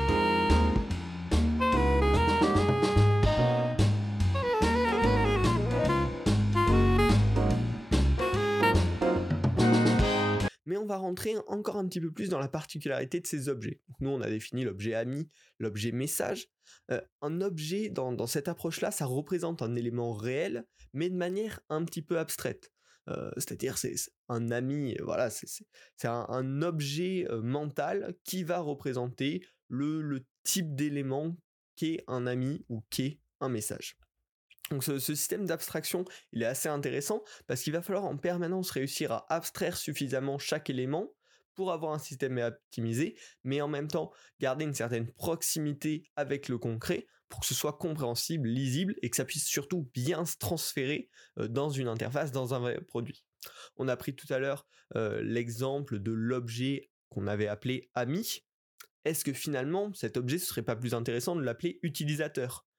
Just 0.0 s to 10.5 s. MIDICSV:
0, 0, Header, 1, 9, 480
1, 0, Start_track
1, 0, Tempo, 412655
1, 92, Time_signature, 4, 2, 24, 8
1, 12193, End_track
2, 0, Start_track
2, 0, Title_t, "Trumpet section"
2, 0, Program_c, 0, 61
2, 11155, Note_on_c, 0, 70, 90
2, 11157, Note_on_c, 0, 63, 87
2, 11163, Note_on_c, 0, 78, 100
2, 11169, Note_on_c, 0, 72, 90
2, 11592, Note_off_c, 0, 63, 0
2, 11592, Note_off_c, 0, 70, 0
2, 11596, Note_off_c, 0, 78, 0
2, 11599, Note_off_c, 0, 72, 0
2, 11635, Note_on_c, 0, 79, 111
2, 11638, Note_on_c, 0, 63, 91
2, 11638, Note_on_c, 0, 68, 91
2, 11640, Note_on_c, 0, 72, 97
2, 12072, Note_off_c, 0, 79, 0
2, 12073, Note_off_c, 0, 63, 0
2, 12073, Note_off_c, 0, 68, 0
2, 12074, Note_off_c, 0, 72, 0
2, 12124, Note_on_c, 0, 67, 95
2, 12124, Note_on_c, 0, 80, 117
2, 12126, Note_on_c, 0, 63, 97
2, 12126, Note_on_c, 0, 72, 97
2, 12193, Note_off_c, 0, 63, 0
2, 12193, Note_off_c, 0, 67, 0
2, 12193, Note_off_c, 0, 72, 0
2, 12193, Note_off_c, 0, 80, 0
2, 12193, End_track
3, 0, Start_track
3, 0, Title_t, "Tenor saxophone"
3, 0, Program_c, 1, 66
3, 0, Note_on_c, 1, 70, 110
3, 1018, Note_off_c, 1, 70, 0
3, 1869, Note_on_c, 1, 72, 104
3, 2062, Note_on_c, 1, 71, 94
3, 2080, Note_off_c, 1, 72, 0
3, 2339, Note_off_c, 1, 71, 0
3, 2346, Note_on_c, 1, 68, 107
3, 2528, Note_on_c, 1, 70, 111
3, 2545, Note_off_c, 1, 68, 0
3, 2833, Note_on_c, 1, 67, 98
3, 2850, Note_off_c, 1, 70, 0
3, 3018, Note_on_c, 1, 68, 103
3, 3035, Note_off_c, 1, 67, 0
3, 3785, Note_off_c, 1, 68, 0
3, 3796, Note_on_c, 1, 63, 98
3, 4384, Note_off_c, 1, 63, 0
3, 5057, Note_on_c, 1, 73, 89
3, 5151, Note_on_c, 1, 71, 113
3, 5169, Note_off_c, 1, 73, 0
3, 5280, Note_on_c, 1, 69, 99
3, 5298, Note_off_c, 1, 71, 0
3, 5403, Note_on_c, 1, 70, 96
3, 5421, Note_off_c, 1, 69, 0
3, 5526, Note_on_c, 1, 71, 111
3, 5544, Note_off_c, 1, 70, 0
3, 5636, Note_on_c, 1, 70, 107
3, 5653, Note_off_c, 1, 71, 0
3, 5728, Note_on_c, 1, 68, 90
3, 5745, Note_off_c, 1, 70, 0
3, 5797, Note_on_c, 1, 70, 102
3, 5815, Note_off_c, 1, 68, 0
3, 5883, Note_on_c, 1, 71, 101
3, 5901, Note_off_c, 1, 70, 0
3, 6010, Note_on_c, 1, 70, 92
3, 6027, Note_off_c, 1, 71, 0
3, 6110, Note_on_c, 1, 68, 105
3, 6128, Note_off_c, 1, 70, 0
3, 6243, Note_on_c, 1, 66, 92
3, 6260, Note_off_c, 1, 68, 0
3, 6352, Note_on_c, 1, 65, 93
3, 6369, Note_off_c, 1, 66, 0
3, 6484, Note_on_c, 1, 56, 65
3, 6501, Note_off_c, 1, 65, 0
3, 6589, Note_on_c, 1, 59, 92
3, 6607, Note_off_c, 1, 56, 0
3, 6733, Note_on_c, 1, 63, 98
3, 6751, Note_off_c, 1, 59, 0
3, 6814, Note_off_c, 1, 63, 0
3, 6847, Note_on_c, 1, 65, 94
3, 7023, Note_off_c, 1, 65, 0
3, 7626, Note_on_c, 1, 65, 104
3, 7820, Note_on_c, 1, 66, 94
3, 7837, Note_off_c, 1, 65, 0
3, 8107, Note_off_c, 1, 66, 0
3, 8122, Note_on_c, 1, 68, 116
3, 8261, Note_off_c, 1, 68, 0
3, 9542, Note_on_c, 1, 66, 106
3, 9733, Note_on_c, 1, 68, 105
3, 9751, Note_off_c, 1, 66, 0
3, 10024, Note_off_c, 1, 68, 0
3, 10034, Note_on_c, 1, 70, 117
3, 10126, Note_off_c, 1, 70, 0
3, 12193, End_track
4, 0, Start_track
4, 0, Title_t, "Trombone section"
4, 0, Program_c, 2, 61
4, 5667, Note_on_c, 2, 54, 101
4, 5672, Note_on_c, 2, 70, 119
4, 5674, Note_on_c, 2, 59, 96
4, 5674, Note_on_c, 2, 61, 91
4, 6290, Note_off_c, 2, 54, 0
4, 6292, Note_off_c, 2, 70, 0
4, 6293, Note_off_c, 2, 59, 0
4, 6293, Note_off_c, 2, 61, 0
4, 6634, Note_on_c, 2, 71, 110
4, 6641, Note_on_c, 2, 53, 100
4, 6641, Note_on_c, 2, 61, 88
4, 6650, Note_on_c, 2, 63, 93
4, 7254, Note_off_c, 2, 71, 0
4, 7257, Note_off_c, 2, 53, 0
4, 7257, Note_off_c, 2, 61, 0
4, 7261, Note_off_c, 2, 63, 0
4, 7754, Note_on_c, 2, 66, 84
4, 7755, Note_on_c, 2, 70, 102
4, 7762, Note_on_c, 2, 63, 80
4, 7768, Note_on_c, 2, 56, 88
4, 7971, Note_off_c, 2, 66, 0
4, 7972, Note_off_c, 2, 70, 0
4, 7976, Note_off_c, 2, 63, 0
4, 7980, Note_off_c, 2, 56, 0
4, 9506, Note_on_c, 2, 72, 114
4, 9507, Note_on_c, 2, 66, 96
4, 9508, Note_on_c, 2, 58, 102
4, 9512, Note_on_c, 2, 65, 97
4, 9627, Note_off_c, 2, 66, 0
4, 9627, Note_off_c, 2, 72, 0
4, 9628, Note_off_c, 2, 58, 0
4, 9630, Note_off_c, 2, 65, 0
4, 10482, Note_on_c, 2, 72, 124
4, 10487, Note_on_c, 2, 65, 99
4, 10487, Note_on_c, 2, 66, 91
4, 10491, Note_on_c, 2, 58, 105
4, 10597, Note_off_c, 2, 72, 0
4, 10600, Note_off_c, 2, 65, 0
4, 10600, Note_off_c, 2, 66, 0
4, 10602, Note_off_c, 2, 58, 0
4, 12193, End_track
5, 0, Start_track
5, 0, Title_t, "Grand piano"
5, 0, Program_c, 3, 0
5, 91, Note_on_c, 3, 56, 73
5, 98, Note_on_c, 3, 63, 71
5, 99, Note_on_c, 3, 60, 62
5, 106, Note_on_c, 3, 65, 65
5, 107, Note_on_c, 3, 68, 79
5, 554, Note_off_c, 3, 56, 0
5, 558, Note_off_c, 3, 60, 0
5, 558, Note_off_c, 3, 63, 0
5, 561, Note_off_c, 3, 65, 0
5, 562, Note_off_c, 3, 68, 0
5, 576, Note_on_c, 3, 56, 68
5, 579, Note_on_c, 3, 63, 62
5, 580, Note_on_c, 3, 60, 63
5, 584, Note_on_c, 3, 65, 61
5, 585, Note_on_c, 3, 68, 75
5, 854, Note_off_c, 3, 56, 0
5, 855, Note_off_c, 3, 60, 0
5, 855, Note_off_c, 3, 63, 0
5, 858, Note_off_c, 3, 65, 0
5, 858, Note_off_c, 3, 68, 0
5, 2013, Note_on_c, 3, 56, 66
5, 2016, Note_on_c, 3, 63, 62
5, 2017, Note_on_c, 3, 59, 60
5, 2023, Note_on_c, 3, 64, 63
5, 2028, Note_on_c, 3, 66, 72
5, 2740, Note_off_c, 3, 56, 0
5, 2742, Note_off_c, 3, 59, 0
5, 2742, Note_off_c, 3, 63, 0
5, 2746, Note_off_c, 3, 64, 0
5, 2748, Note_off_c, 3, 66, 0
5, 2805, Note_on_c, 3, 56, 72
5, 2808, Note_on_c, 3, 58, 67
5, 2812, Note_on_c, 3, 63, 70
5, 2814, Note_on_c, 3, 61, 68
5, 2817, Note_on_c, 3, 66, 81
5, 2956, Note_off_c, 3, 56, 0
5, 2957, Note_off_c, 3, 58, 0
5, 2959, Note_off_c, 3, 63, 0
5, 2960, Note_off_c, 3, 61, 0
5, 2961, Note_off_c, 3, 66, 0
5, 3930, Note_on_c, 3, 58, 65
5, 3937, Note_on_c, 3, 59, 59
5, 3938, Note_on_c, 3, 61, 61
5, 3938, Note_on_c, 3, 66, 69
5, 3940, Note_on_c, 3, 63, 58
5, 4211, Note_off_c, 3, 58, 0
5, 4214, Note_off_c, 3, 59, 0
5, 4214, Note_off_c, 3, 61, 0
5, 4214, Note_off_c, 3, 66, 0
5, 4215, Note_off_c, 3, 63, 0
5, 5849, Note_on_c, 3, 58, 62
5, 5855, Note_on_c, 3, 59, 55
5, 5855, Note_on_c, 3, 61, 60
5, 5860, Note_on_c, 3, 63, 57
5, 5862, Note_on_c, 3, 66, 70
5, 6130, Note_off_c, 3, 58, 0
5, 6133, Note_off_c, 3, 59, 0
5, 6133, Note_off_c, 3, 61, 0
5, 6136, Note_off_c, 3, 63, 0
5, 6136, Note_off_c, 3, 66, 0
5, 8556, Note_on_c, 3, 56, 73
5, 8558, Note_on_c, 3, 58, 69
5, 8563, Note_on_c, 3, 61, 73
5, 8564, Note_on_c, 3, 63, 69
5, 8571, Note_on_c, 3, 66, 83
5, 8712, Note_off_c, 3, 56, 0
5, 8712, Note_off_c, 3, 58, 0
5, 8715, Note_off_c, 3, 61, 0
5, 8716, Note_off_c, 3, 63, 0
5, 8719, Note_off_c, 3, 66, 0
5, 10005, Note_on_c, 3, 54, 71
5, 10007, Note_on_c, 3, 58, 70
5, 10012, Note_on_c, 3, 60, 69
5, 10016, Note_on_c, 3, 63, 67
5, 10019, Note_on_c, 3, 65, 81
5, 10156, Note_off_c, 3, 54, 0
5, 10158, Note_off_c, 3, 58, 0
5, 10160, Note_off_c, 3, 60, 0
5, 10162, Note_off_c, 3, 63, 0
5, 10163, Note_off_c, 3, 65, 0
5, 10481, Note_on_c, 3, 54, 80
5, 10483, Note_on_c, 3, 58, 72
5, 10488, Note_on_c, 3, 65, 93
5, 10490, Note_on_c, 3, 60, 77
5, 10491, Note_on_c, 3, 63, 74
5, 10634, Note_off_c, 3, 54, 0
5, 10635, Note_off_c, 3, 58, 0
5, 10638, Note_off_c, 3, 65, 0
5, 10639, Note_off_c, 3, 60, 0
5, 10639, Note_off_c, 3, 63, 0
5, 12193, End_track
6, 0, Start_track
6, 0, Title_t, "Trombone section"
6, 0, Program_c, 4, 61
6, 11129, Note_on_c, 4, 63, 90
6, 11129, Note_on_c, 4, 66, 92
6, 11131, Note_on_c, 4, 60, 92
6, 11578, Note_off_c, 4, 63, 0
6, 11578, Note_off_c, 4, 66, 0
6, 11579, Note_off_c, 4, 60, 0
6, 11614, Note_on_c, 4, 63, 95
6, 11617, Note_on_c, 4, 60, 100
6, 11620, Note_on_c, 4, 68, 96
6, 12061, Note_off_c, 4, 63, 0
6, 12062, Note_off_c, 4, 60, 0
6, 12064, Note_off_c, 4, 68, 0
6, 12100, Note_on_c, 4, 56, 89
6, 12104, Note_on_c, 4, 51, 96
6, 12106, Note_on_c, 4, 48, 95
6, 12193, Note_off_c, 4, 48, 0
6, 12193, Note_off_c, 4, 51, 0
6, 12193, Note_off_c, 4, 56, 0
6, 12193, End_track
7, 0, Start_track
7, 0, Title_t, "Upright bass"
7, 0, Program_c, 5, 32
7, 89, Note_on_c, 5, 41, 95
7, 556, Note_off_c, 5, 41, 0
7, 571, Note_on_c, 5, 39, 98
7, 860, Note_off_c, 5, 39, 0
7, 1045, Note_on_c, 5, 41, 94
7, 1514, Note_off_c, 5, 41, 0
7, 1531, Note_on_c, 5, 39, 101
7, 1996, Note_off_c, 5, 39, 0
7, 2008, Note_on_c, 5, 37, 89
7, 2475, Note_off_c, 5, 37, 0
7, 2486, Note_on_c, 5, 40, 93
7, 2954, Note_off_c, 5, 40, 0
7, 2962, Note_on_c, 5, 42, 95
7, 3432, Note_off_c, 5, 42, 0
7, 3438, Note_on_c, 5, 44, 96
7, 3907, Note_off_c, 5, 44, 0
7, 3914, Note_on_c, 5, 47, 87
7, 4388, Note_off_c, 5, 47, 0
7, 4399, Note_on_c, 5, 44, 94
7, 4870, Note_off_c, 5, 44, 0
7, 4883, Note_on_c, 5, 42, 89
7, 5176, Note_off_c, 5, 42, 0
7, 5359, Note_on_c, 5, 39, 96
7, 5830, Note_off_c, 5, 39, 0
7, 5837, Note_on_c, 5, 32, 94
7, 6305, Note_off_c, 5, 32, 0
7, 6312, Note_on_c, 5, 34, 95
7, 6783, Note_off_c, 5, 34, 0
7, 6790, Note_on_c, 5, 37, 94
7, 7089, Note_off_c, 5, 37, 0
7, 7281, Note_on_c, 5, 32, 102
7, 7752, Note_off_c, 5, 32, 0
7, 7763, Note_on_c, 5, 30, 94
7, 8233, Note_off_c, 5, 30, 0
7, 8245, Note_on_c, 5, 32, 92
7, 8714, Note_off_c, 5, 32, 0
7, 8721, Note_on_c, 5, 34, 96
7, 9016, Note_off_c, 5, 34, 0
7, 9203, Note_on_c, 5, 37, 104
7, 9497, Note_off_c, 5, 37, 0
7, 9681, Note_on_c, 5, 44, 93
7, 10152, Note_off_c, 5, 44, 0
7, 10160, Note_on_c, 5, 41, 104
7, 10455, Note_off_c, 5, 41, 0
7, 10651, Note_on_c, 5, 42, 98
7, 11118, Note_off_c, 5, 42, 0
7, 11131, Note_on_c, 5, 46, 106
7, 11598, Note_off_c, 5, 46, 0
7, 11620, Note_on_c, 5, 44, 90
7, 12083, Note_off_c, 5, 44, 0
7, 12094, Note_on_c, 5, 43, 94
7, 12193, Note_off_c, 5, 43, 0
7, 12193, End_track
8, 0, Start_track
8, 0, Title_t, "Muted upright bass strokes"
8, 878, Note_on_c, 9, 29, 47
8, 994, Note_off_c, 9, 29, 0
8, 5192, Note_on_c, 9, 29, 42
8, 5309, Note_off_c, 9, 29, 0
8, 7109, Note_on_c, 9, 29, 44
8, 7225, Note_off_c, 9, 29, 0
8, 9037, Note_on_c, 9, 29, 43
8, 9153, Note_off_c, 9, 29, 0
8, 9516, Note_on_c, 9, 29, 46
8, 9633, Note_off_c, 9, 29, 0
8, 10476, Note_on_c, 9, 29, 47
8, 10592, Note_off_c, 9, 29, 0
8, 12193, End_track
9, 0, Start_track
9, 0, Title_t, "Drums"
9, 96, Note_on_c, 9, 51, 70
9, 213, Note_off_c, 9, 51, 0
9, 576, Note_on_c, 9, 44, 65
9, 576, Note_on_c, 9, 51, 84
9, 578, Note_on_c, 9, 38, 75
9, 693, Note_off_c, 9, 44, 0
9, 693, Note_off_c, 9, 51, 0
9, 694, Note_off_c, 9, 38, 0
9, 881, Note_on_c, 9, 36, 64
9, 998, Note_off_c, 9, 36, 0
9, 1053, Note_on_c, 9, 51, 69
9, 1170, Note_off_c, 9, 51, 0
9, 1526, Note_on_c, 9, 44, 69
9, 1526, Note_on_c, 9, 51, 74
9, 1527, Note_on_c, 9, 38, 82
9, 1642, Note_off_c, 9, 44, 0
9, 1642, Note_off_c, 9, 51, 0
9, 1643, Note_off_c, 9, 38, 0
9, 2002, Note_on_c, 9, 51, 76
9, 2118, Note_off_c, 9, 51, 0
9, 2480, Note_on_c, 9, 44, 71
9, 2481, Note_on_c, 9, 47, 55
9, 2596, Note_off_c, 9, 44, 0
9, 2598, Note_off_c, 9, 47, 0
9, 2641, Note_on_c, 9, 38, 62
9, 2757, Note_off_c, 9, 38, 0
9, 2803, Note_on_c, 9, 38, 81
9, 2920, Note_off_c, 9, 38, 0
9, 2962, Note_on_c, 9, 38, 79
9, 3079, Note_off_c, 9, 38, 0
9, 3121, Note_on_c, 9, 47, 79
9, 3237, Note_off_c, 9, 47, 0
9, 3283, Note_on_c, 9, 38, 105
9, 3399, Note_off_c, 9, 38, 0
9, 3443, Note_on_c, 9, 44, 55
9, 3444, Note_on_c, 9, 38, 65
9, 3559, Note_off_c, 9, 44, 0
9, 3560, Note_off_c, 9, 38, 0
9, 3757, Note_on_c, 9, 36, 80
9, 3757, Note_on_c, 9, 49, 86
9, 3873, Note_off_c, 9, 36, 0
9, 3873, Note_off_c, 9, 49, 0
9, 4405, Note_on_c, 9, 44, 73
9, 4405, Note_on_c, 9, 51, 80
9, 4406, Note_on_c, 9, 38, 80
9, 4521, Note_off_c, 9, 44, 0
9, 4521, Note_off_c, 9, 51, 0
9, 4522, Note_off_c, 9, 38, 0
9, 4885, Note_on_c, 9, 51, 75
9, 5001, Note_off_c, 9, 51, 0
9, 5370, Note_on_c, 9, 44, 71
9, 5370, Note_on_c, 9, 51, 86
9, 5371, Note_on_c, 9, 38, 83
9, 5486, Note_off_c, 9, 44, 0
9, 5486, Note_off_c, 9, 51, 0
9, 5487, Note_off_c, 9, 38, 0
9, 5680, Note_on_c, 9, 51, 57
9, 5796, Note_off_c, 9, 51, 0
9, 5854, Note_on_c, 9, 51, 70
9, 5971, Note_off_c, 9, 51, 0
9, 6324, Note_on_c, 9, 44, 73
9, 6324, Note_on_c, 9, 51, 82
9, 6325, Note_on_c, 9, 38, 83
9, 6440, Note_off_c, 9, 44, 0
9, 6440, Note_off_c, 9, 51, 0
9, 6441, Note_off_c, 9, 38, 0
9, 6638, Note_on_c, 9, 51, 54
9, 6754, Note_off_c, 9, 51, 0
9, 6802, Note_on_c, 9, 51, 72
9, 6918, Note_off_c, 9, 51, 0
9, 7281, Note_on_c, 9, 44, 70
9, 7281, Note_on_c, 9, 51, 81
9, 7283, Note_on_c, 9, 38, 85
9, 7398, Note_off_c, 9, 44, 0
9, 7398, Note_off_c, 9, 51, 0
9, 7399, Note_off_c, 9, 38, 0
9, 7592, Note_on_c, 9, 51, 52
9, 7709, Note_off_c, 9, 51, 0
9, 7761, Note_on_c, 9, 51, 73
9, 7877, Note_off_c, 9, 51, 0
9, 8248, Note_on_c, 9, 44, 73
9, 8248, Note_on_c, 9, 51, 84
9, 8249, Note_on_c, 9, 38, 83
9, 8364, Note_off_c, 9, 44, 0
9, 8364, Note_off_c, 9, 51, 0
9, 8365, Note_off_c, 9, 38, 0
9, 8559, Note_on_c, 9, 51, 57
9, 8675, Note_off_c, 9, 51, 0
9, 8727, Note_on_c, 9, 51, 68
9, 8843, Note_off_c, 9, 51, 0
9, 9215, Note_on_c, 9, 44, 60
9, 9215, Note_on_c, 9, 51, 85
9, 9216, Note_on_c, 9, 38, 88
9, 9331, Note_off_c, 9, 44, 0
9, 9331, Note_off_c, 9, 51, 0
9, 9332, Note_off_c, 9, 38, 0
9, 9526, Note_on_c, 9, 51, 57
9, 9642, Note_off_c, 9, 51, 0
9, 9697, Note_on_c, 9, 51, 79
9, 9814, Note_off_c, 9, 51, 0
9, 10175, Note_on_c, 9, 44, 63
9, 10175, Note_on_c, 9, 51, 88
9, 10176, Note_on_c, 9, 38, 89
9, 10291, Note_off_c, 9, 44, 0
9, 10291, Note_off_c, 9, 51, 0
9, 10292, Note_off_c, 9, 38, 0
9, 10488, Note_on_c, 9, 51, 57
9, 10605, Note_off_c, 9, 51, 0
9, 10821, Note_on_c, 9, 48, 67
9, 10937, Note_off_c, 9, 48, 0
9, 10978, Note_on_c, 9, 47, 88
9, 11094, Note_off_c, 9, 47, 0
9, 11144, Note_on_c, 9, 44, 57
9, 11145, Note_on_c, 9, 38, 85
9, 11260, Note_off_c, 9, 44, 0
9, 11261, Note_off_c, 9, 38, 0
9, 11306, Note_on_c, 9, 38, 91
9, 11423, Note_off_c, 9, 38, 0
9, 11458, Note_on_c, 9, 38, 108
9, 11574, Note_off_c, 9, 38, 0
9, 11622, Note_on_c, 9, 36, 86
9, 11626, Note_on_c, 9, 49, 91
9, 11738, Note_off_c, 9, 36, 0
9, 11743, Note_off_c, 9, 49, 0
9, 12096, Note_on_c, 9, 44, 68
9, 12096, Note_on_c, 9, 51, 89
9, 12193, Note_off_c, 9, 44, 0
9, 12193, Note_off_c, 9, 51, 0
9, 12193, End_track
0, 0, End_of_file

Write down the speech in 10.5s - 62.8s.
Mais on va rentrer encore un petit peu plus dans la particularité de ces objets. nous, on a défini l'objet ami, l'objet message. Euh, un objet dans, dans cette approche-là, ça représente un élément réel, mais de manière un petit peu abstraite. Euh, c'est-à-dire c'est un ami, voilà, c'est un, objet euh, mental qui va représenter le, type d'élément qu'est un ami ou qu'est un message. Donc ce, système d'abstraction, il est assez intéressant parce qu'il va falloir en permanence réussir à abstraire suffisamment chaque élément pour avoir un système optimisé, mais en même temps garder une certaine proximité avec le concret pour que ce soit compréhensible, lisible et que ça puisse surtout bien se transférer euh, dans une interface, dans un vrai produit. On a pris tout à l'heure euh, l'exemple de l'objet qu'on avait appelé ami. Est-ce que finalement cet objet ce serait pas plus intéressant de l'appeler utilisateur?